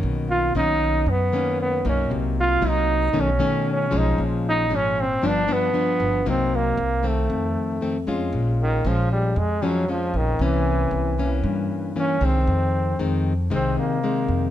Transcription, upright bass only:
X:1
M:4/4
L:1/8
Q:1/4=116
K:Bbm
V:1 name="Upright bass" clef=bass
=B,,,2 B,,,2 ^F,, z2 B,,, | C,,2 C,,2 =B,,, z2 B,,, | B,,,2 A,,,2 =G,,, z2 G,,, | C,,2 C,,2 F,, z2 F,, |
B,,,2 B,,,2 F,, z2 B,,, | C,,2 C,,2 =G,, z2 C,, | F,,2 F,,2 C,, z2 F,, |]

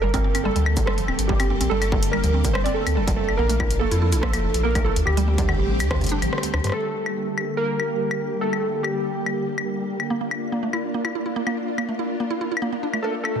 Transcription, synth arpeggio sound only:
X:1
M:4/4
L:1/16
Q:1/4=143
K:Gm
V:1 name="Synth arpeggio sound"
G, C C C G, G, z2 G, F, C z G, C C C | G, G, z2 G, F, C z G, C C C G, G, z2 | B, A, =E z B, E E E B, B, z2 B, A, E z | D, G, G, G, D, D, z2 D, C, D F, D, D,, D D, |
z16 | z16 | B, B, z2 B, A, =E z B, E E E B, B, z2 | B, A, =E z B, E E E B, B, D A, B z2 B,, |]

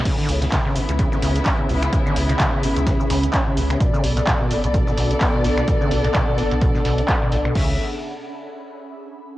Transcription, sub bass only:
X:1
M:4/4
L:1/16
Q:"Swing 16ths" 1/4=128
K:C#phr
V:1 name="Sub bass" clef=bass
z2 C,, z3 G,,, C,, z2 C,, z3 C,, z | z2 C,, z3 G,,, C,, z2 C,, z3 C,, z | z2 B,,, z3 F,,, B,,, z2 B,,, z3 B,,, z | z2 B,,, z3 F,,, B,,, z2 B,,, z3 B,,, z |
C,,2 z12 z2 |]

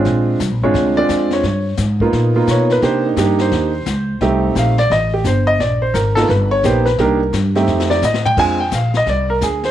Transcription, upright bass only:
X:1
M:4/4
L:1/8
Q:"Swing" 1/4=173
K:Bbmix
V:1 name="Upright bass" clef=bass
B,,,2 (3C,, B,,, A,,, D,,2 F,,2 | G,,2 A,,2 ^A,,2 =B,,2 | C,2 G,,2 E,,2 _D,,2 | C,,2 B,,,2 =A,,,2 G,,,2 |
B,,,2 A,,,2 G,,,2 B,,,2 | C,,2 G,,2 F,,2 =A,,2 | F,,2 B,,,2 C,,2 D,,2 |]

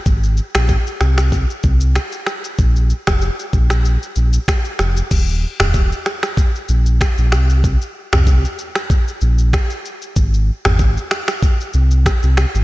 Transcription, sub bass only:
X:1
M:4/4
L:1/16
Q:"Swing 16ths" 1/4=95
K:Bbmix
V:1 name="Sub bass" clef=bass
A,,,3 B,,,2 z C,,4 C,,3 z3 | B,,,3 F,,,2 z B,,,4 B,,,2 z2 F,,,2 | E,,,3 E,,,3 z4 B,,,3 B,,, C,,2- | C,,2 z C,,3 z4 B,,,3 z3 |
A,,,3 A,,,3 z4 C,,3 C,,2 A,,, |]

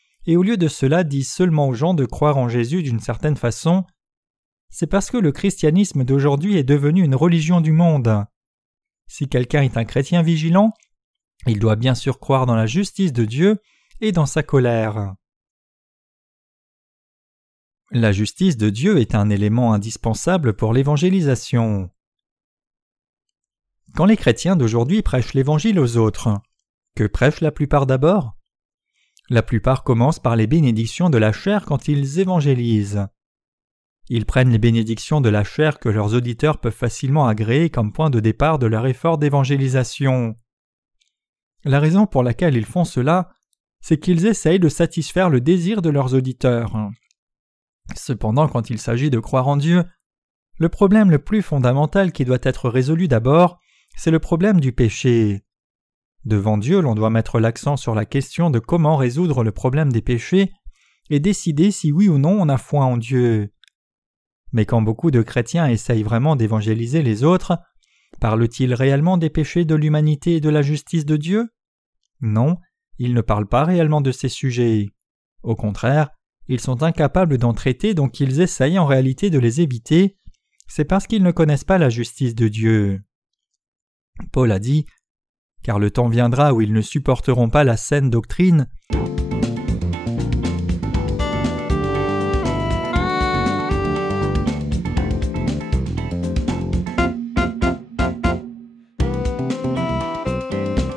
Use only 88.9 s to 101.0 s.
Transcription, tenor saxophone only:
X:1
M:4/4
L:1/16
Q:"Swing 16ths" 1/4=119
K:F
V:1 name="Tenor saxophone"
z16 | z2 D4 G6 E4 | ^F6 G8 z2 | z16 |
F z2 F z F z2 F z F z4 z | [K:C] B,4 C2 E4 C2 C4 |]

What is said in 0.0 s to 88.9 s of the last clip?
et au lieu de cela disent seulement aux gens de croire en Jésus d'une certaine façon. C'est parce que le christianisme d'aujourd'hui est devenu une religion du monde. Si quelqu'un est un chrétien vigilant, il doit bien sûr croire dans la justice de Dieu et dans sa colère. La justice de Dieu est un élément indispensable pour l'évangélisation. Quand les chrétiens d'aujourd'hui prêchent l'Évangile aux autres, que prêchent la plupart d'abord? La plupart commencent par les bénédictions de la chair quand ils évangélisent. Ils prennent les bénédictions de la chair que leurs auditeurs peuvent facilement agréer comme point de départ de leur effort d'évangélisation. La raison pour laquelle ils font cela, c'est qu'ils essayent de satisfaire le désir de leurs auditeurs. Cependant, quand il s'agit de croire en Dieu, le problème le plus fondamental qui doit être résolu d'abord, c'est le problème du péché. Devant Dieu, l'on doit mettre l'accent sur la question de comment résoudre le problème des péchés et décider si oui ou non on a foi en Dieu. Mais quand beaucoup de chrétiens essayent vraiment d'évangéliser les autres, parlent-ils réellement des péchés de l'humanité et de la justice de Dieu? Non, ils ne parlent pas réellement de ces sujets. Au contraire, ils sont incapables d'en traiter, donc ils essayent en réalité de les éviter. C'est parce qu'ils ne connaissent pas la justice de Dieu. Paul a dit Car le temps viendra où ils ne supporteront pas la saine doctrine,